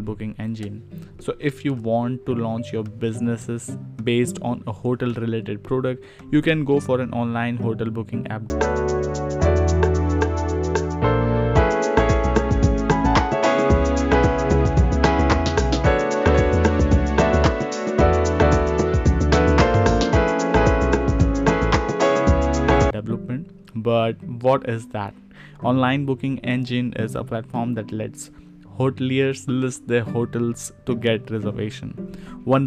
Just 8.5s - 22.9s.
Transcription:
Already playing: fingered electric bass D2, analog synth pad D3 A3 F#4 C#5, grand piano B3 D4 A4 C#5
8.60 grand piano B3 D4 A4 B4, cross-stick, shaker
8.76 shaker
8.88 shaker
9.03 shaker
9.15 shaker
9.30 shaker
9.40 fingered electric bass E2, analog synth pad E3 D4 A4, grand piano G#3 E4 F#4, shaker
9.45 grand piano A3 D5
9.56 shaker
9.68 shaker
9.83 cross-stick, shaker
9.95 shaker
10.10 shaker
10.22 cross-stick, shaker
10.37 shaker
10.49 shaker
10.64 shaker
10.75 cross-stick, shaker
10.90 shaker
11.02 fingered electric bass A#1, grand piano A#3 D4 A4 C5, analog synth pad A#3 A4
11.55 grand piano A3 C#4 E4 G#4 B4, analog synth pad A3 C#4 G#4, kick, low conga, shaker
11.71 shaker
11.83 shaker
11.97 log drum bass A1, grand piano A3 C#4 E4 G#4 C#5, cross-stick, shaker
12.09 kick, high bongo, shaker
12.24 log drum bass B1, shaker
12.36 cross-stick, high bongo, low bongo, shaker
12.51 log drum bass G#1, kick, shaker
12.63 log drum bass G#1, kick, low conga, shaker
12.78 shaker
12.90 grand piano G#5 B5, cross-stick, low bongo, low conga, shaker
13.05 log drum bass A1, grand piano F#5 A5, shaker
13.16 grand piano F#5, kick, clap, high bongo, shaker
13.32 grand piano C#5 E5, low bongo, shaker
13.43 analog synth pad C#3 B3 E4, grand piano B3 C#4 E4 G#4 C#5, open hi-hat, shaker
13.58 high bongo, shaker
13.70 log drum bass C#2, kick, low conga, shaker
13.85 shaker
13.97 shaker
14.11 log drum bass B1, grand piano B3 C#4 E4 G#4 B4, cross-stick, shaker
14.24 kick, high bongo, shaker
14.39 shaker
14.50 log drum bass C#2, high bongo, low bongo, shaker
14.65 kick, shaker
14.77 log drum bass B1, kick, low conga, shaker
14.92 log drum bass C#2, shaker
15.03 grand piano B3 C#4 E4 G#4 B4, cross-stick, snare, low bongo, low conga, shaker
15.19 log drum bass C#2, shaker
15.31 log drum bass E2, kick, clap, high bongo, shaker
15.46 snare, low bongo, shaker
15.57 log drum bass B1, cross-stick, open hi-hat, shaker
15.72 snare, high bongo, shaker
15.84 analog synth pad A3 D4 F#4 C#5, grand piano B3 D4 F#4 A4 C#5, kick, low conga, shaker
15.99 shaker
16.11 shaker
16.25 log drum bass D2, grand piano B3 D4 F#4 A4 B4, cross-stick, shaker
16.34 grand piano C#5, kick, high bongo, shaker
16.53 log drum bass E2, shaker
16.64 cross-stick, high bongo, low bongo, shaker
16.79 log drum bass C#2, kick, shaker
16.91 log drum bass C#2, kick, low conga, shaker
17.06 shaker
17.18 grand piano B3 D4 F#4 A4 E5, cross-stick, low bongo, low conga, shaker
17.33 log drum bass D2, shaker
17.45 kick, clap, high bongo, shaker
17.60 low bongo, shaker
17.72 open hi-hat, shaker
17.87 high bongo, shaker
17.98 log drum bass E2, analog synth pad E3 D4 A4, grand piano B3 E4 F#4 A4 D5, kick, low conga, shaker
18.13 shaker
18.25 shaker
18.39 log drum bass D2, grand piano B3 E4 F#4 A4 D5, cross-stick, low bongo, shaker
18.52 kick, high bongo, shaker
18.67 shaker
18.78 log drum bass E2, high bongo, low bongo, shaker
18.94 kick, shaker
19.06 log drum bass C#2, kick, low conga, shaker
19.21 log drum bass D2, shaker
19.32 grand piano B3 E4 F#4 A4 B4, cross-stick, snare, low bongo, low conga, shaker
19.47 log drum bass D2, shaker
19.59 log drum bass A#1, analog synth pad F3 A#3, grand piano A#3 D4 F4 A4 C5, kick, clap, high bongo, shaker
19.74 mid tom, low bongo, shaker
19.86 log drum bass A1, cross-stick, open hi-hat, shaker
20.01 snare, high bongo, shaker
20.12 grand piano A3 C#4 E4 G#4 B4, analog synth pad C#4 G#4, kick, low conga, shaker
20.28 shaker
20.40 shaker
20.54 log drum bass A1, grand piano A3 C4 E4 G#4 B4, cross-stick, shaker
20.61 grand piano C#4
20.66 kick, high bongo, shaker
20.81 log drum bass B1, shaker
20.93 cross-stick, high bongo, low bongo, shaker
21.08 log drum bass G#1, kick, shaker
21.20 log drum bass G#1, kick, low conga, shaker
21.35 shaker
21.46 grand piano A3 C#4 E4 G#4 B4, cross-stick, low bongo, low conga, shaker
21.62 log drum bass A1, shaker
21.73 kick, clap, high bongo, shaker
21.89 low bongo, shaker
22.00 analog synth pad C#3 B3 E4, grand piano B3 C#4 E4 G#4 C#5, open hi-hat, shaker
22.15 high bongo, shaker
22.27 log drum bass C#2, kick, low conga, shaker
22.42 shaker
22.54 shaker
22.68 log drum bass B1, grand piano B3 C#4 E4 G#4 C#5, cross-stick, shaker
22.81 kick, high bongo, shaker

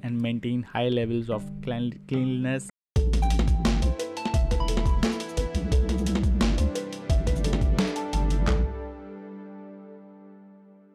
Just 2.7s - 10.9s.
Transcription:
2.96 wobble bass A1, synth drone A3 E4, felt piano A4, kick, closed hi-hat
3.13 snare, closed hi-hat
3.22 synth bell G5, shaker
3.30 closed hi-hat
3.39 snare
3.48 kick, closed hi-hat, shaker
3.65 wobble bass G1, snare, closed hi-hat
3.82 wobble bass B1, felt piano C5, closed hi-hat, shaker
3.99 felt piano B4, closed hi-hat
4.17 synth bell A5, closed hi-hat
4.25 synth bell A5, snare
4.34 wobble bass E1, synth drone E3 B3 E4, felt piano E5, kick, closed hi-hat
4.51 felt piano B4, kick, snare, closed hi-hat
4.60 synth bell B5
4.68 felt piano A4, closed hi-hat
4.77 snare
4.86 kick, closed hi-hat, shaker
5.03 felt piano A4, snare, closed hi-hat
5.12 shaker
5.20 closed hi-hat
5.29 shaker
5.37 wobble bass G1, felt piano B4, closed hi-hat
5.54 wobble bass B1, closed hi-hat
5.72 wobble bass C2, synth drone C3 G3 D4, felt piano A4, kick, closed hi-hat
5.89 snare, closed hi-hat
5.98 shaker
6.06 closed hi-hat
6.15 snare
6.23 kick, closed hi-hat, shaker
6.41 wobble bass G1, snare, closed hi-hat
6.58 wobble bass D2, felt piano C5, closed hi-hat, shaker
6.75 felt piano B4, closed hi-hat
6.93 closed hi-hat
7.09 wobble bass G1, synth drone D4 A4, felt piano E5, kick, closed hi-hat
7.27 felt piano B4, kick, snare, closed hi-hat
7.36 shaker
7.44 felt piano A4, closed hi-hat
7.53 snare
7.61 kick, closed hi-hat, shaker
7.79 felt piano A4, snare, closed hi-hat
7.87 shaker
7.96 felt piano A5, closed hi-hat
8.13 wobble bass G1, felt piano A5, closed hi-hat
8.30 closed hi-hat
8.47 wobble bass A1, felt piano A4, snare, clap, floor tom

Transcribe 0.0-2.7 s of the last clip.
and maintain high levels of cleanliness